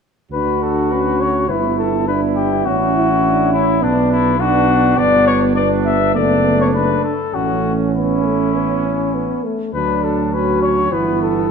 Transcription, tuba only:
0.31 1.51 D2 soft
1.49 2.66 G1 soft
2.66 3.83 A1 soft
3.82 4.97 B1 soft
4.98 6.16 G1 medium
6.15 7.05 F#1 soft
7.33 9.40 A1 soft
9.74 10.88 D2 soft
10.92 11.51 G1 soft

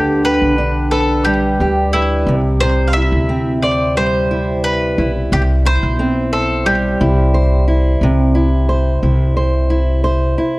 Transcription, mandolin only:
0.00 0.22 G4 medium
0.25 0.91 B4 medium
0.91 1.23 A4 medium
1.25 1.93 G4 medium
1.93 2.40 E4 medium
2.61 2.89 C5 loud
2.88 2.95 F5 medium
2.93 3.58 E5 loud
3.63 3.94 D5 medium
3.97 4.64 C5 medium
4.64 5.11 B4 medium
5.33 5.42 G4 medium
5.67 6.32 C5 medium
6.33 6.67 A4 medium
6.66 7.64 G4 medium

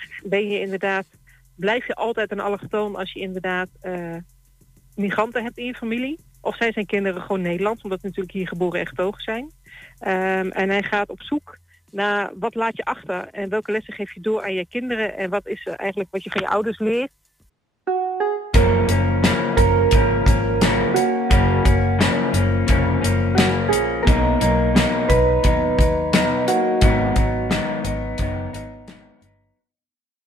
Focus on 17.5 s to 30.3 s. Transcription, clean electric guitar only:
18.54 18.88 F#2 medium
18.54 18.89 C#3 medium
18.54 18.89 F3 medium
18.54 18.89 A#3 medium
18.54 18.87 C#4 medium
18.89 19.22 F3 soft
18.89 19.23 A#3 soft
18.89 19.23 C#4 medium
19.22 19.57 F#2 medium
19.22 19.58 C#3 medium
19.22 19.58 F3 medium
19.22 19.58 A#3 medium
19.22 19.56 C#4 medium
19.57 19.92 F3 soft
19.57 19.93 A#3 soft
19.57 19.92 C#4 soft
19.92 20.27 C#3 soft
19.92 20.28 F3 soft
19.92 20.28 A#3 soft
19.92 20.26 C#4 medium
20.28 20.61 F3 soft
20.28 20.62 A#3 soft
20.28 20.62 C#4 soft
20.62 20.96 F#2 medium
20.62 20.96 C#3 medium
20.62 20.97 F3 medium
20.62 20.96 A#3 medium
20.62 20.94 C#4 medium
20.95 21.30 A#3 soft
20.95 21.30 C#4 soft
21.30 21.65 F#2 medium
21.30 21.65 C#3 medium
21.30 21.65 A#3 medium
21.30 21.63 C#4 medium
21.64 21.99 A#3 soft
21.64 21.99 C#4 soft
21.99 22.34 F#2 medium
21.99 22.34 C#3 medium
21.99 22.33 F3 medium
21.99 22.32 A#3 medium
21.99 22.31 C#4 medium
22.32 22.67 F3 soft
22.32 22.68 A#3 soft
22.32 22.68 C#4 medium
22.67 23.02 C#3 medium
22.67 23.03 F3 medium
22.67 23.01 A#3 medium
22.67 23.00 C#4 medium
23.01 23.38 F3 soft
23.01 23.37 A#3 soft
23.01 23.37 C#4 medium
23.36 23.71 F#2 medium
23.36 23.72 C#3 medium
23.36 23.71 A#3 medium
23.36 23.69 C#4 medium
23.70 24.06 F3 soft
23.70 24.06 A#3 soft
23.70 24.06 C#4 medium
24.05 24.40 B2 medium
24.05 24.41 F#3 medium
24.05 24.41 A#3 medium
24.05 24.39 D#4 medium
24.40 24.75 F#3 soft
24.40 24.75 A#3 soft
24.40 24.75 D#4 medium
24.75 25.10 B2 medium
24.75 25.10 F#3 medium
24.75 25.10 A#3 medium
24.75 25.09 D#4 medium
25.10 25.44 F#3 soft
25.10 25.45 D#4 soft
25.43 25.78 B2 soft
25.43 25.79 F#3 medium
25.43 25.77 D#4 medium
25.78 26.12 F#3 soft
25.78 26.13 D#4 soft
26.13 26.48 B2 medium
26.13 26.48 F#3 medium
26.13 26.46 D#4 medium
26.47 26.81 F#3 soft
26.47 26.83 A#3 soft
26.47 26.82 D#4 soft
26.81 27.16 G#2 medium
26.81 27.17 D#3 medium
26.81 27.17 F#3 medium
26.81 27.16 B3 medium
26.81 27.14 D#4 medium
27.16 27.50 F#3 soft
27.16 27.50 B3 soft
27.16 27.50 D#4 soft
27.50 27.85 G#2 medium
27.50 27.85 D#3 medium
27.50 27.85 F#3 medium
27.50 27.85 B3 medium
27.50 27.83 D#4 medium
27.84 28.19 F#3 soft
27.84 28.20 B3 soft
27.84 28.19 D#4 medium
28.19 28.54 D#3 soft
28.19 28.54 F#3 soft
28.19 28.53 B3 medium
28.19 28.52 D#4 medium
28.53 28.87 F#3 soft
28.53 28.88 B3 soft
28.53 28.88 D#4 medium
28.87 29.22 G#2 medium
28.87 29.23 D#3 medium
28.87 29.23 F#3 medium
28.87 29.23 B3 medium
28.87 29.22 D#4 medium
29.23 29.58 F#3 soft
29.23 29.58 B3 soft
29.23 29.57 D#4 soft

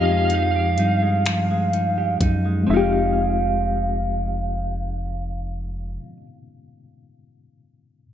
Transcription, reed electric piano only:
0.00 2.64 F3 medium
0.00 2.64 C4 medium
0.00 2.65 D#4 medium
0.00 2.66 F4 medium
0.00 2.67 G4 medium
2.63 5.91 G#3 medium
2.63 5.94 C4 medium
2.70 5.97 D#4 medium
2.70 6.01 F4 medium
2.77 6.04 G4 medium

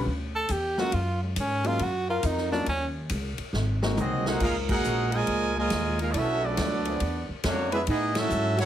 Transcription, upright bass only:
0.06 0.48 D2 medium
0.49 0.92 E2 medium
0.93 1.35 F#2 loud
1.36 1.79 G#2 medium
1.79 2.22 F#2 medium
2.23 2.65 F2 loud
2.67 3.09 D#2 medium
3.10 3.37 C#2 loud
3.38 muted upright bass stroke soft
3.53 3.95 G#1 medium
3.97 4.39 C2 medium
4.40 4.82 C#2 loud
4.84 5.26 A#1 medium
5.27 5.69 C#2 medium
5.71 6.13 D#2 medium
6.14 6.56 B1 medium
6.57 6.99 D2 loud
7.00 7.27 E2 loud
7.29 muted upright bass stroke soft
7.44 7.86 F2 loud
7.87 8.29 A2 medium
8.31 8.65 G#2 loud

